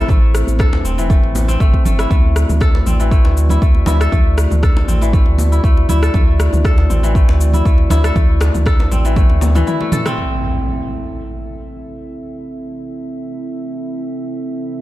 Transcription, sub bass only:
0.09 0.44 A1 loud
0.48 0.81 A1 medium
0.85 1.19 E1 medium
1.23 1.57 A1 medium
1.60 1.71 A1 medium
1.86 2.06 G1 medium
2.11 2.45 D2 loud
2.49 2.83 D2 medium
2.86 3.21 A1 loud
3.25 3.58 D2 medium
3.62 3.83 D2 medium
3.87 4.08 D2 loud
4.12 4.47 D2 loud
4.51 4.85 D2 medium
4.88 5.23 A1 loud
5.27 5.60 D2 medium
5.64 5.84 D2 medium
5.89 6.10 D2 loud
6.14 6.49 D2 loud
6.53 6.86 D2 medium
6.90 7.24 A1 loud
7.28 7.62 D2 medium
7.65 7.86 D2 medium
7.91 8.11 D2 loud
8.16 8.50 D2 loud
8.54 8.88 D2 medium
8.91 9.26 A1 loud
9.30 9.63 D2 medium

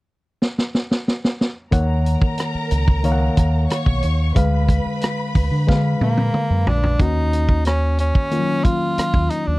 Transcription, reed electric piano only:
1.71 2.56 D#3 medium
1.71 2.56 A#3 medium
1.71 2.56 C#5 medium
1.71 2.57 F#5 medium
3.03 3.88 D#3 medium
3.03 3.88 A#3 medium
3.03 3.88 C#5 medium
3.03 3.11 F5 medium
3.12 3.92 F#5 medium
4.35 5.19 D3 medium
4.35 5.20 G#3 medium
4.35 5.20 B4 medium
4.35 5.20 F5 medium
5.67 6.52 D3 medium
5.67 6.52 G#3 medium
5.67 6.52 B4 medium
5.67 6.52 F5 medium
6.99 7.83 D#3 medium
6.99 7.84 A#3 medium
6.99 7.84 C#4 medium
6.99 7.84 F#4 medium
8.31 9.15 D#3 medium
8.31 9.16 A#3 medium
8.31 9.16 C#4 medium
8.31 8.39 F4 medium
8.39 9.19 F#3 medium

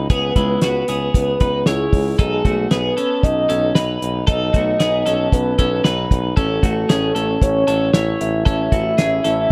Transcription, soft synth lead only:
0.10 1.10 B4 medium
1.15 1.68 B4 medium
1.66 2.18 G#4 medium
2.19 2.67 G#4 medium
2.71 3.25 B4 loud
3.23 4.02 D#5 loud
4.28 5.28 D#5 loud
5.33 6.07 B4 loud
6.37 7.44 A4 medium
7.42 7.94 C#5 loud
8.20 9.52 E5 loud

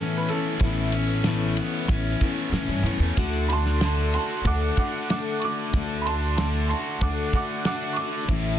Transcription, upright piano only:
0.00 0.14 A4 medium
0.17 0.30 B4 medium
0.29 2.17 A4 medium
3.48 3.52 B5 medium
3.52 3.81 A5 medium
3.52 3.82 C6 loud
3.84 4.13 A5 medium
3.84 4.13 C6 medium
4.15 4.44 A5 medium
4.15 4.45 C6 medium
4.47 4.75 F#5 medium
4.47 4.77 D6 medium
4.77 5.07 F#5 medium
4.77 5.09 D6 medium
5.11 5.40 F#5 medium
5.11 5.41 D6 medium
5.40 5.43 C#6 medium
5.44 5.74 D6 loud
6.02 6.05 B5 medium
6.02 6.36 C6 loud
6.06 6.35 A5 medium
6.37 6.67 A5 medium
6.37 6.67 C6 medium
6.68 6.98 A5 medium
6.68 7.00 C6 medium
7.02 7.31 F#5 medium
7.02 7.32 D6 medium
7.35 7.64 F#5 medium
7.35 7.65 D6 medium
7.66 7.95 F#5 medium
7.66 7.95 D6 medium
7.93 7.97 C#6 medium
7.93 8.27 D6 loud

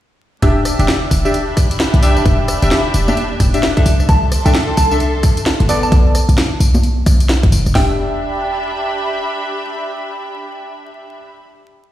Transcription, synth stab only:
0.42 0.74 D4 loud
0.42 0.74 G4 medium
0.42 0.74 E5 loud
0.79 0.88 D4 medium
0.79 0.88 G4 medium
0.79 0.88 E5 loud
1.25 1.34 D4 medium
1.25 1.34 G4 medium
1.25 1.34 E5 loud
2.03 2.59 D4 loud
2.03 2.59 G4 medium
2.03 2.59 E5 loud
2.62 2.80 D4 medium
2.62 2.80 G4 medium
2.62 2.80 E5 loud
3.08 3.17 D4 loud
3.08 3.17 G4 medium
3.08 3.17 E5 loud
3.54 3.74 D4 loud
3.54 3.74 G4 medium
3.54 3.74 E5 loud
3.77 3.94 D4 loud
3.77 3.94 A4 medium
3.77 3.94 E5 loud
4.46 4.55 D4 medium
4.46 4.55 A4 medium
4.46 4.55 E5 loud
4.91 5.00 D4 medium
4.91 5.00 A4 medium
4.91 5.00 E5 loud
5.69 6.15 B3 loud
5.69 6.15 A4 medium
5.69 6.15 D5 loud
7.75 11.18 D4 medium
7.75 11.18 G4 medium
7.75 11.18 E5 medium

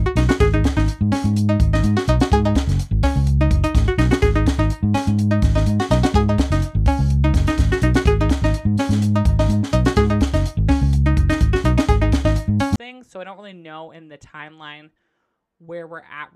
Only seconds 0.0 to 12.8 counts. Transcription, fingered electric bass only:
0.15 0.27 B1 medium
0.40 0.61 G#1 loud
0.77 0.87 G#1 medium
1.01 1.11 G#2 medium
1.12 muted fingered electric bass stroke soft
1.24 1.55 G#2 medium
1.60 1.81 G#1 medium
1.83 1.95 G#2 medium
2.08 2.19 B1 medium
2.32 2.53 G#2 loud
2.67 2.78 F#1 medium
2.91 3.01 G#1 medium
3.16 3.47 C#2 medium
3.51 3.62 F#1 medium
3.75 3.86 G#1 loud
3.98 4.10 B1 medium
4.23 4.44 G#1 loud
4.58 4.69 G#1 medium
4.83 4.93 G#2 medium
4.94 muted fingered electric bass stroke soft
5.07 5.38 G#2 medium
5.42 5.63 G#1 medium
5.66 5.78 G#2 medium
5.91 6.02 B1 medium
6.14 6.35 G#2 loud
6.50 6.60 F#1 medium
6.75 6.85 G#1 loud
6.99 7.30 C#2 medium
7.34 7.45 F#1 medium
7.57 7.69 G#1 medium
7.82 7.93 B1 medium
8.05 8.27 G#1 loud
8.42 8.52 G#1 medium
8.65 8.75 G#2 medium
8.76 muted fingered electric bass stroke soft
8.89 9.21 G#2 medium
9.25 9.46 G#1 medium
9.48 9.60 G#2 medium
9.73 9.84 B1 medium
9.97 10.18 G#2 loud
10.33 10.43 F#1 medium
10.57 10.67 G#1 loud
10.81 11.13 C#2 medium
11.17 11.28 F#1 medium
11.41 11.52 G#1 medium
11.64 11.76 B1 medium
11.88 12.10 G#1 loud
12.24 12.35 G#1 medium
12.48 12.58 G#2 medium
12.60 muted fingered electric bass stroke soft
12.72 12.76 G#2 medium

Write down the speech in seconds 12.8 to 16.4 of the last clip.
things so i don't really know in the timeline where we're at